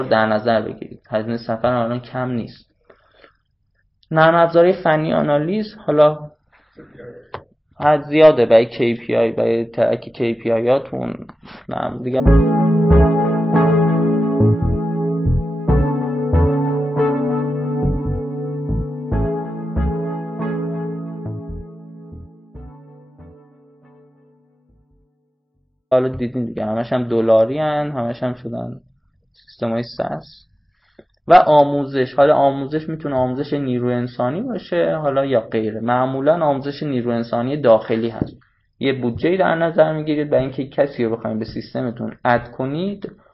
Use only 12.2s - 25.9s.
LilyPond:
<<
  \new Staff \with { instrumentName = "Synth keys" } { \time 4/4 \key a \major \tempo 4 = 70 <e a cis' gis'>8. <e a cis' gis'>8. <e a cis' gis'>2~ <e a cis' gis'>8 | <d b cis' a'>8. <d b cis' a'>8. <d b cis' a'>2~ <d b cis' a'>8 | <e a cis' gis'>8. <e a cis' gis'>8. <e a cis' gis'>2~ <e a cis' gis'>8 | <d b cis' a'>8. <d b cis' a'>8. <d b cis' a'>2~ <d b cis' a'>8 | }
  \new Staff \with { instrumentName = "Analog synth bass" } { \clef bass \time 4/4 \key a \major a,,16 r8 cis,16 r4. a,16 e,,16 r8 e,,16 r16 | b,,16 r8 e,16 r4. fis,,16 fis,,16 r8 a,,16 r16 | a,,16 r8 cis,16 r4. a,16 e,,16 r8 e,,16 r16 | b,,16 r8 e,16 r4. a,,16 fis,,16 r8 fis,,16 r16 | }
>>